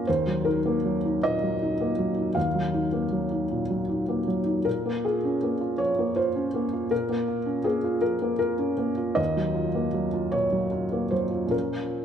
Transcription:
Already playing: F3 A#3 F4
0.07 D#2 C5
0.27 F#3
0.45 D#4 A#4
0.66 A#3
0.85 F#3
1.05 D#4
1.23 A#2 D#5
1.43 F#3
1.62 D#4
1.81 A#3
1.99 F#3
2.17 D#4
2.35 D#2 F5
2.54 F#3
2.74 D#4
2.92 A#3
3.12 F#3
3.31 D#4
3.52 A#2
3.70 F#3
3.89 D#4
4.09 A#3
4.28 F#3
4.46 D#4
4.65 A#2 A#4
4.86 A#3
5.05 F4 G#4
5.25 C#4
5.43 A#3
5.61 F4
5.78 F3 C#5
5.99 A#3
6.16 F4 C5
6.36 C#4
6.54 A#3
6.73 F4
6.91 A#2 A#4
7.09 A#3
7.28 F4
7.46 C#4
7.64 A#3 G#4
7.84 F4
8.01 F3 A#4
8.22 A#3
8.39 F4 A#4
8.59 C#4
8.78 A#3
8.97 F4
9.15 D#2 D#5
9.37 F#3
9.55 F4
9.75 A#3
9.94 F#3
10.13 F4
10.32 A#2 C#5
10.52 F#3
10.71 F4
10.92 A#3
11.11 F#3 C5
11.31 F4
11.47 A#2 F3 C#4 F4 A#4

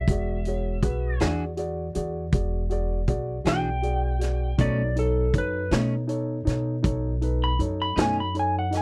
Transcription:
Already playing: E5
0.08 E1 F#4 G#4 D5, kick, closed hi-hat
0.45 F#4 G#4 C#5, closed hi-hat
0.82 B1 F#4 G#4 B4, kick, closed hi-hat
1.20 E2 E3 D4 F#4 G#4 D5, snare, closed hi-hat
1.57 F#4 G#4 D5, closed hi-hat
1.95 E2 F#4 G#4 D5, closed hi-hat
2.32 E1 F#4 G#4 D5, kick, closed hi-hat
2.70 F#4 G#4 D5, closed hi-hat
3.07 B1 F#4 G#4 D5, kick, closed hi-hat
3.44 B1 E3 D4 F#4 G#4 D5, snare, closed hi-hat
3.48 G5
3.82 F#4 G#4 D5, closed hi-hat
4.19 F#4 G#4 D5, snare, closed hi-hat
4.58 B1 B2 A3 C#4 D#4 A4 C#5 D5, kick, closed hi-hat
4.96 D#4 A4 C#5, closed hi-hat
5.33 F#2 D#4 A4 C#5, kick, closed hi-hat
5.38 B4
5.71 B2 A3 C#4 D#4 A4 C#5, snare, closed hi-hat
6.07 D#4 A4 C#5, closed hi-hat
6.45 B2 D#4 A4 C#5, snare, closed hi-hat
6.83 B1 D#4 A4 C#5, kick, closed hi-hat
7.21 D#4 A4 B4, closed hi-hat
7.44 B5
7.59 F#2 D#4 A4 C#5, closed hi-hat
7.82 B5
7.96 F#2 B2 A3 C#4 D#4 A4 C#5, snare, closed hi-hat
8.02 G#5
8.20 B5
8.34 D#4 A4 C#5, closed hi-hat
8.39 G#5
8.59 F#5
8.71 D#4 A4 D#5, snare, closed hi-hat
8.77 G#5

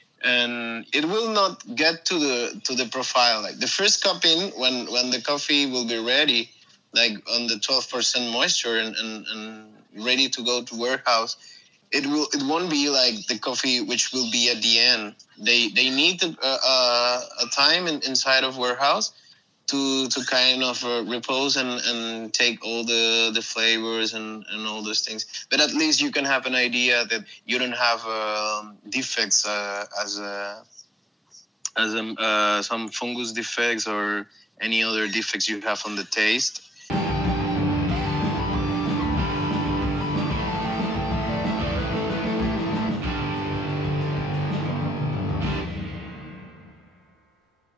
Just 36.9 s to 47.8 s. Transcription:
Already playing: G2 D3 G3 D4 G5
36.91 G1 G2 D3 G3, snare, crash
37.08 G1 G2 D3 G3, kick
37.24 G1 G2 D3 G3, kick, snare
37.40 G1 G2 D3 G3
37.56 G1 G2 D3 G3, mid tom
37.72 G1 G2 D3 G3, floor tom
37.88 G1 G2 D3 G3 G5, kick, crash
38.04 G1 A5, open hi-hat
38.19 G1, snare, open hi-hat
38.37 G1 B5, kick, open hi-hat
38.53 G1 D6, kick, open hi-hat
38.68 G2 D3 G3, open hi-hat
38.85 G1 G2 D3 G3, snare, open hi-hat
39.01 D2 B5, kick, open hi-hat
39.16 G1 G2 D3 G3 B5, kick, open hi-hat
39.33 G1, open hi-hat
39.50 G1, snare, open hi-hat
39.66 G2, kick, open hi-hat
39.82 G2, kick, open hi-hat
39.97 G1 G2 D3 G3, open hi-hat
40.01 B5
40.13 G1 G2 D3 G3 D6, snare, open hi-hat
40.29 A1 A2 E3 A3 B5, kick, open hi-hat
40.46 A1 A5, open hi-hat
40.62 A1 G5, open hi-hat
40.77 A1 A5, snare, open hi-hat
40.94 A1 G5, kick, open hi-hat
41.10 A1 A2 E3 A3 E5, kick, open hi-hat
41.26 A2 E3 A3 D5, open hi-hat
41.42 A1 E5, snare, open hi-hat
41.57 E1 A2 E3 A3, kick, open hi-hat
41.62 D5
41.76 A1 B4, kick, snare
41.91 A1 A4, snare
42.07 A1 B4, snare
42.22 A2 A4, snare
42.39 A2 E3 A3 G4, kick, snare
42.54 A1 E3 A3 E4, snare
42.59 A2
42.71 A1 E4, snare
42.87 F#1, snare
43.04 G1 G2 D3, kick, crash
43.08 G3
43.20 kick, crash
43.36 crash
43.52 kick, crash
43.69 crash
43.85 kick, crash
44.01 crash
44.17 kick, crash
44.34 crash
44.50 snare
44.65 high tom
44.81 high tom
44.97 mid tom
45.13 mid tom
45.29 floor tom
45.41 G1 G2 D3 G3, kick, snare, crash

